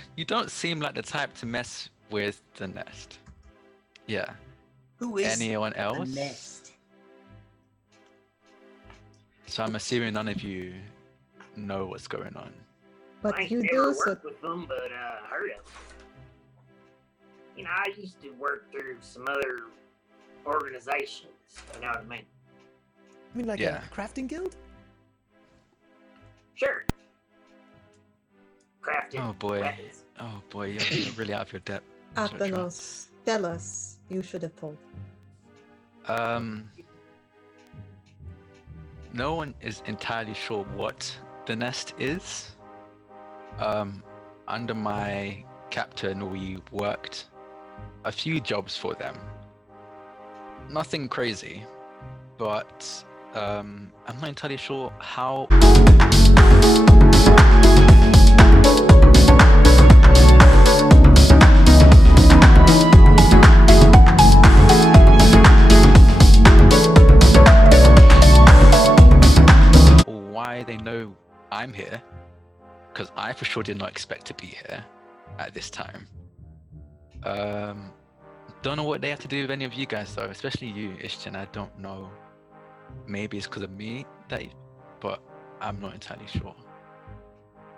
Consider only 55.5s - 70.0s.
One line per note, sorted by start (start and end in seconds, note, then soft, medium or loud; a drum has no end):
55.50 58.60 A3 medium
55.50 56.86 E4 medium
55.50 58.60 G#4 medium
55.50 60.87 C#5 medium
55.61 55.94 F#1 medium
55.61 56.34 A3 loud
55.61 59.55 A3 medium
55.61 56.34 E4 medium
55.61 56.34 F#4 medium
55.61 56.35 G#4 loud
55.61 snare medium
55.61 closed hi-hat medium
55.61 open hi-hat loud
55.75 closed hi-hat medium
55.75 closed hi-hat soft
55.75 high conga medium
55.87 kick loud
55.87 closed hi-hat soft
55.87 closed hi-hat medium
55.87 low conga medium
56.00 56.52 F#1 loud
56.00 clap soft
56.12 closed hi-hat medium
56.12 open hi-hat loud
56.12 high conga medium
56.25 closed hi-hat medium
56.37 56.59 A3 loud
56.37 56.59 E4 medium
56.37 56.60 F#4 medium
56.37 56.60 G#4 loud
56.37 kick loud
56.37 snare loud
56.37 clap loud
56.37 closed hi-hat medium
56.37 open hi-hat medium
56.51 56.59 F#2 medium
56.51 snare medium
56.51 high conga loud
56.56 58.64 G#5 medium
56.62 56.79 A3 medium
56.62 56.79 E4 medium
56.62 56.79 F#4 medium
56.62 56.79 G#4 medium
56.62 closed hi-hat medium
56.62 open hi-hat loud
56.76 closed hi-hat medium
56.87 57.20 F#1 loud
56.87 57.23 A3 medium
56.87 57.23 E4 medium
56.87 60.87 F#4 medium
56.87 57.23 F#4 medium
56.87 57.23 G#4 medium
56.87 kick loud
56.87 closed hi-hat medium
57.01 high conga loud
57.13 closed hi-hat medium
57.13 open hi-hat loud
57.13 low conga medium
57.26 57.35 F#1 medium
57.26 57.60 A3 medium
57.26 57.60 E4 medium
57.26 57.60 F#4 medium
57.26 57.61 G#4 loud
57.26 closed hi-hat medium
57.26 low conga medium
57.38 kick loud
57.38 snare loud
57.38 clap loud
57.38 closed hi-hat soft
57.38 closed hi-hat medium
57.38 high conga medium
57.51 snare soft
57.63 57.96 F#1 loud
57.63 58.36 A3 loud
57.63 58.36 E4 medium
57.63 58.36 F#4 medium
57.63 58.36 G#4 loud
57.63 closed hi-hat medium
57.63 open hi-hat loud
57.76 snare medium
57.76 closed hi-hat medium
57.76 high conga medium
57.88 kick loud
57.88 closed hi-hat medium
57.88 open hi-hat medium
57.88 low conga medium
58.02 58.54 F#1 loud
58.02 snare soft
58.14 kick medium
58.14 closed hi-hat medium
58.14 open hi-hat loud
58.14 high conga medium
58.27 closed hi-hat medium
58.27 closed hi-hat soft
58.39 58.61 A3 loud
58.39 58.61 E4 medium
58.39 58.61 F#4 medium
58.39 58.61 G#4 loud
58.39 kick loud
58.39 snare loud
58.39 clap loud
58.39 closed hi-hat medium
58.52 58.61 F#2 medium
58.52 high conga loud
58.64 60.91 D3 medium
58.64 60.89 A3 medium
58.64 58.80 D4 medium
58.64 60.89 D4 medium
58.64 58.80 A4 medium
58.64 58.81 B4 medium
58.64 58.81 C#5 medium
58.64 closed hi-hat medium
58.64 open hi-hat loud
58.76 61.72 C#5 medium
58.76 closed hi-hat medium
58.89 59.22 B1 loud
58.89 59.24 D4 medium
58.89 59.25 A4 medium
58.89 59.25 B4 medium
58.89 59.25 C#5 medium
58.89 kick loud
58.89 closed hi-hat soft
58.89 closed hi-hat medium
59.02 high conga loud
59.14 closed hi-hat medium
59.14 open hi-hat loud
59.14 low conga medium
59.27 59.36 B1 medium
59.27 59.62 D4 medium
59.27 59.62 A4 medium
59.27 59.62 B4 medium
59.27 59.62 C#5 loud
59.27 closed hi-hat medium
59.27 low conga medium
59.40 kick loud
59.40 snare loud
59.40 clap loud
59.40 closed hi-hat soft
59.40 closed hi-hat medium
59.40 high conga medium
59.60 60.37 D4 loud
59.60 60.91 A5 medium
59.65 59.98 B1 loud
59.65 60.38 A4 medium
59.65 60.38 B4 medium
59.65 60.38 C#5 loud
59.65 snare medium
59.65 closed hi-hat medium
59.65 open hi-hat loud
59.78 closed hi-hat medium
59.78 closed hi-hat soft
59.78 high conga medium
59.90 kick loud
59.90 closed hi-hat soft
59.90 closed hi-hat medium
59.90 low conga medium
60.03 60.55 B1 loud
60.03 clap soft
60.15 closed hi-hat medium
60.15 open hi-hat loud
60.15 high conga medium
60.29 closed hi-hat medium
60.40 60.63 D4 loud
60.40 60.63 A4 medium
60.40 60.63 B4 medium
60.40 60.63 C#5 loud
60.40 kick loud
60.40 snare loud
60.40 clap loud
60.40 closed hi-hat medium
60.40 open hi-hat medium
60.53 60.62 F#1 medium
60.53 snare medium
60.53 high conga medium
60.65 60.82 D4 medium
60.65 60.82 A4 medium
60.65 60.82 B4 medium
60.65 60.82 C#5 medium
60.65 closed hi-hat medium
60.65 open hi-hat loud
60.79 closed hi-hat medium
60.91 61.24 C#2 loud
60.91 61.26 E3 medium
60.91 67.61 E3 medium
60.91 66.67 E3 medium
60.91 61.26 B3 medium
60.91 62.91 B3 medium
60.91 61.26 C#4 medium
60.91 62.91 D#4 medium
60.91 61.26 D#4 medium
60.91 62.91 G#4 medium
60.91 kick loud
60.91 closed hi-hat soft
60.91 closed hi-hat medium
61.04 high conga loud
61.16 closed hi-hat medium
61.16 open hi-hat loud
61.16 low conga medium
61.29 61.38 C#2 medium
61.29 61.64 E3 medium
61.29 61.64 B3 medium
61.29 61.64 C#4 medium
61.29 61.64 D#4 loud
61.29 closed hi-hat medium
61.29 low conga medium
61.41 kick loud
61.41 snare loud
61.41 clap loud
61.41 closed hi-hat soft
61.41 closed hi-hat medium
61.41 high conga medium
61.46 62.93 D#5 medium
61.55 snare soft
61.64 61.99 C#2 loud
61.64 62.14 E3 loud
61.64 62.15 B3 medium
61.64 62.15 C#4 medium
61.64 62.15 D#4 loud
61.64 64.44 B5 medium
61.64 closed hi-hat medium
61.64 open hi-hat loud
61.80 snare soft
61.80 closed hi-hat medium
61.80 high conga loud
61.92 kick loud
61.92 closed hi-hat medium
61.92 open hi-hat medium
61.92 low conga medium
62.05 62.37 C#2 loud
62.05 snare soft
62.17 62.27 E3 medium
62.17 62.27 B3 medium
62.17 62.27 C#4 medium
62.17 62.27 D#4 medium
62.17 kick medium
62.17 closed hi-hat medium
62.17 open hi-hat loud
62.17 high conga medium
62.30 62.39 E3 medium
62.30 62.39 B3 medium
62.30 62.39 C#4 medium
62.30 62.39 D#4 loud
62.30 clap soft
62.30 closed hi-hat soft
62.30 closed hi-hat medium
62.42 62.64 E3 medium
62.42 62.64 B3 medium
62.42 62.65 C#4 medium
62.42 62.65 F#4 medium
62.42 kick loud
62.42 snare loud
62.42 clap loud
62.42 closed hi-hat medium
62.42 closed hi-hat soft
62.56 62.64 C#2 medium
62.56 high conga loud
62.67 62.78 E3 loud
62.67 62.78 B3 medium
62.67 62.78 C#4 medium
62.67 62.78 D#4 loud
62.67 closed hi-hat medium
62.67 open hi-hat loud
62.81 closed hi-hat medium
62.92 63.25 F#1 loud
62.92 63.28 A3 medium
62.92 68.94 A3 medium
62.92 66.67 C#4 medium
62.92 63.28 E4 medium
62.92 63.28 F#4 medium
62.92 64.92 G#4 medium
62.92 63.28 G#4 medium
62.92 kick loud
62.92 closed hi-hat medium
62.92 closed hi-hat soft
63.06 high conga medium
63.18 63.65 G#5 loud
63.18 closed hi-hat medium
63.18 open hi-hat loud
63.18 low conga medium
63.31 63.40 F#1 medium
63.31 63.65 A3 medium
63.31 63.65 E4 medium
63.31 63.65 F#4 medium
63.31 63.66 G#4 loud
63.31 closed hi-hat medium
63.31 low conga medium
63.43 kick loud
63.43 snare loud
63.43 clap loud
63.43 closed hi-hat medium
63.43 closed hi-hat soft
63.43 high conga medium
63.68 64.01 F#1 loud
63.68 64.41 A3 loud
63.68 64.41 E4 medium
63.68 64.41 F#4 medium
63.68 64.41 G#4 loud
63.68 63.92 E5 medium
63.68 snare medium
63.68 closed hi-hat medium
63.68 open hi-hat loud
63.81 67.52 A3 medium
63.81 closed hi-hat soft
63.81 closed hi-hat medium
63.81 high conga medium
63.93 64.19 F#5 loud
63.93 kick loud
63.93 closed hi-hat medium
63.93 closed hi-hat soft
63.93 low conga medium
64.07 64.59 F#1 loud
64.07 66.71 G#5 medium
64.07 clap soft
64.18 64.71 G#5 loud
64.18 closed hi-hat medium
64.18 open hi-hat loud
64.18 high conga medium
64.32 closed hi-hat medium
64.44 64.66 A3 loud
64.44 64.66 E4 medium
64.44 64.66 F#4 medium
64.44 64.66 G#4 loud
64.44 kick loud
64.44 snare loud
64.44 clap loud
64.44 closed hi-hat medium
64.44 open hi-hat medium
64.57 64.66 F#2 medium
64.57 snare medium
64.57 high conga loud
64.69 64.85 A3 medium
64.69 64.85 E4 medium
64.69 64.86 F#4 medium
64.69 64.86 G#4 medium
64.69 64.95 F#5 loud
64.69 closed hi-hat medium
64.69 open hi-hat loud
64.82 closed hi-hat medium
64.94 65.27 F#1 loud
64.94 65.29 A3 medium
64.94 65.30 E4 medium
64.94 65.30 F#4 medium
64.94 65.30 G#4 medium
64.94 66.42 E5 medium
64.94 kick loud
64.94 closed hi-hat medium
65.07 high conga medium
65.19 closed hi-hat medium
65.19 open hi-hat loud
65.19 low conga medium
65.33 65.41 F#1 medium
65.33 65.67 A3 loud
65.33 65.67 E4 medium
65.33 65.67 F#4 medium
65.33 65.67 G#4 loud
65.33 closed hi-hat medium
65.33 low conga medium
65.44 kick loud
65.44 snare loud
65.44 clap loud
65.44 closed hi-hat medium
65.44 high conga medium
65.58 snare soft
65.69 66.03 F#1 medium
65.69 66.42 A3 loud
65.69 66.43 E4 medium
65.69 66.43 F#4 medium
65.69 66.43 G#4 loud
65.69 closed hi-hat medium
65.69 open hi-hat loud
65.83 snare medium
65.83 closed hi-hat medium
65.83 high conga medium
65.95 kick loud
65.95 closed hi-hat medium
65.95 open hi-hat medium
65.95 low conga medium
66.09 66.60 F#1 loud
66.09 snare soft
66.20 kick medium
66.20 closed hi-hat medium
66.20 open hi-hat loud
66.20 high conga medium
66.34 closed hi-hat soft
66.34 closed hi-hat medium
66.45 66.68 A3 loud
66.45 66.68 E4 medium
66.45 66.68 F#4 medium
66.45 66.68 G#4 loud
66.45 kick loud
66.45 snare loud
66.45 clap loud
66.45 closed hi-hat medium
66.59 66.67 F#2 medium
66.59 high conga loud
66.70 68.98 D3 medium
66.70 66.87 D4 medium
66.70 68.95 D4 medium
66.70 68.95 F#4 medium
66.70 66.87 A4 medium
66.70 66.87 B4 medium
66.70 66.87 C#5 medium
66.70 68.95 C#6 medium
66.70 closed hi-hat medium
66.70 open hi-hat loud
66.84 closed hi-hat medium
66.96 67.29 B1 loud
66.96 67.31 D4 medium
66.96 67.31 A4 medium
66.96 67.48 A4 loud
66.96 67.31 B4 medium
66.96 67.32 C#5 medium
66.96 kick loud
66.96 closed hi-hat medium
67.09 high conga medium
67.21 closed hi-hat medium
67.21 open hi-hat loud
67.21 low conga medium
67.34 67.43 B1 medium
67.34 67.69 D4 medium
67.34 67.69 A4 medium
67.34 67.69 B4 medium
67.34 67.69 C#5 loud
67.34 69.79 C#6 medium
67.34 closed hi-hat medium
67.34 low conga medium
67.46 67.65 E5 loud
67.46 kick loud
67.46 snare loud
67.46 clap loud
67.46 closed hi-hat medium
67.46 high conga medium
67.66 67.72 E5 medium
67.71 68.04 B1 loud
67.71 68.44 D4 loud
67.71 68.44 A4 medium
67.71 68.45 B4 medium
67.71 68.45 C#5 loud
67.71 67.95 D5 loud
67.71 68.98 A5 medium
67.71 closed hi-hat medium
67.71 open hi-hat loud
67.84 closed hi-hat medium
67.84 high conga medium
67.97 68.20 C#5 loud
67.97 kick loud
67.97 snare loud
67.97 closed hi-hat medium
67.97 low conga medium
68.10 68.62 B1 loud
68.10 snare loud
68.10 clap soft
68.10 closed hi-hat medium
68.22 68.69 D5 loud
68.22 closed hi-hat medium
68.22 open hi-hat loud
68.22 high conga medium
68.35 closed hi-hat medium
68.47 68.69 D4 loud
68.47 68.70 A4 medium
68.47 68.70 B4 medium
68.47 68.70 C#5 loud
68.47 kick loud
68.47 snare loud
68.47 clap loud
68.47 closed hi-hat medium
68.47 open hi-hat medium
68.61 68.69 F#1 medium
68.61 snare medium
68.61 high conga loud
68.72 68.89 D4 medium
68.72 68.89 A4 medium
68.72 68.89 B4 medium
68.72 68.89 C#5 medium
68.72 70.04 E5 loud
68.72 closed hi-hat medium
68.72 open hi-hat loud
68.86 closed hi-hat medium
68.97 69.30 C#2 loud
68.97 69.33 D#3 medium
68.97 69.33 E3 medium
68.97 70.04 E3 medium
68.97 70.04 G#3 medium
68.97 69.33 B3 medium
68.97 70.04 B3 medium
68.97 70.04 C#4 medium
68.97 69.33 C#4 medium
68.97 70.04 G#4 medium
68.97 kick loud
68.97 closed hi-hat medium
69.11 high bongo soft
69.11 high conga medium
69.22 closed hi-hat medium
69.22 open hi-hat loud
69.22 low conga loud
69.36 69.45 C#2 medium
69.36 69.71 D#3 loud
69.36 69.70 E3 medium
69.36 69.70 B3 medium
69.36 69.70 C#4 medium
69.36 closed hi-hat medium
69.36 low conga loud
69.48 kick loud
69.48 snare loud
69.48 clap loud
69.48 closed hi-hat medium
69.48 high conga medium
69.53 70.04 D#6 medium
69.61 snare soft
69.70 69.98 C#2 loud
69.70 70.04 D#3 loud
69.70 70.04 E3 loud
69.70 70.04 B3 medium
69.70 70.04 C#4 medium
69.70 70.04 B5 medium
69.70 closed hi-hat medium
69.70 open hi-hat loud
69.87 snare medium
69.87 closed hi-hat medium
69.87 high conga medium
69.98 closed hi-hat medium
69.98 open hi-hat medium
69.98 low conga medium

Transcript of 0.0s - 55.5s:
You don't seem like the type to mess with the nest. Yeah. Who is Anyone the else? nest? So I'm assuming none of you know what's going on. But I you do so. worked with them, but uh, heard of them. You know, I used to work through some other organizations. You know what I mean? I mean, like Yeah. a crafting guild? Sure. Crafting Oh boy. weapons. Oh boy, you're you're really out of your depth. Jotra. Athenos, tell us. You should have told. Um, no one is entirely sure what the nest is. Um, under my captain, we worked a few jobs for them. Nothing crazy, but um, I'm not entirely sure how